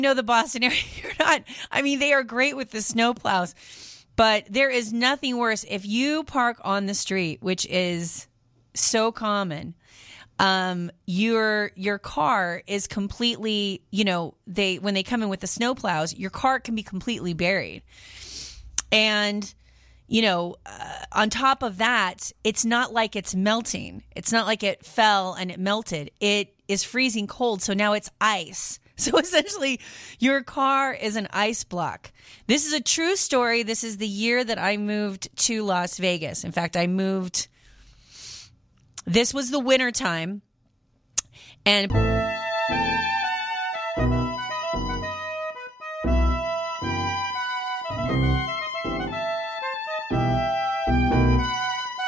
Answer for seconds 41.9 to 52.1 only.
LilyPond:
<<
  \new Staff \with { instrumentName = "Violin" } { \time 4/4 \key b \phrygian \tempo 4 = 118 a''1 | b''2.~ b''8 r8 | b''1 | c'''2 a''2 |
g''2 b''2 | }
  \new Staff \with { instrumentName = "Bandoneon" } { \time 4/4 \key b \phrygian e''4. g''4 fis''4 e''8 | dis''16 e''8 fis''16 dis''16 e''8 fis''16 dis''4 b'8 dis''8 | e''4. g''4 fis''4 e''32 dis''32 e''16 | dis''16 fis''8 e''16 dis''16 e''8 fis''16 e''4 c''8 dis''8 |
e''4. g''4 fis''8~ \tuplet 3/2 { fis''8. r16 fis''8 } | }
  \new Staff \with { instrumentName = "Grand piano" } { \clef bass \time 4/4 \key b \phrygian <a,, a, e a c' a'>8 r4 <e,, e, e a c' a'>8 r2 | <b,, b, dis fis b fis'>8 r4 <fis,, fis, dis fis b fis'>8 r2 | <b,, b, e fis b fis'>8 r4 <fis,, fis, e fis b fis'>8 r4. r32 a,,32 ais,,32 b,,32 | <c, c e g c' g'>8 r4 <g,, g, e g c' g'>8 r2 |
<b,, b, e g b g'>8 r4 <b,, b, e g b g'>8 <b,, b, dis a b fis'>8 r4. | }
  \new Staff \with { instrumentName = "Upright bass" } { \clef bass \time 4/4 \key b \phrygian a,,16. r4 r32 e,,16. r2 r32 | b,,16. r4 r32 fis,,16. r2 r32 | b,,16. r4 r32 fis,,16. r4. r16 a,,32 ais,,32 b,,32 | c,16. r4 r32 g,,16. r2 r32 |
b,,16. r4 r32 b,,16. r32 b,,16. r4. r32 | }
>>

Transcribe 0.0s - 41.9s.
know the Boston area. You're not, I mean, they are great with the snow plows, but there is nothing worse if you park on the street, which is so common. Um, your your car is completely, you know, they when they come in with the snow plows, your car can be completely buried, and you know, uh, on top of that, it's not like it's melting. It's not like it fell and it melted. It is freezing cold, so now it's ice. So essentially, your car is an ice block. This is a true story. This is the year that I moved to Las Vegas. In fact, I moved, this was the winter time. And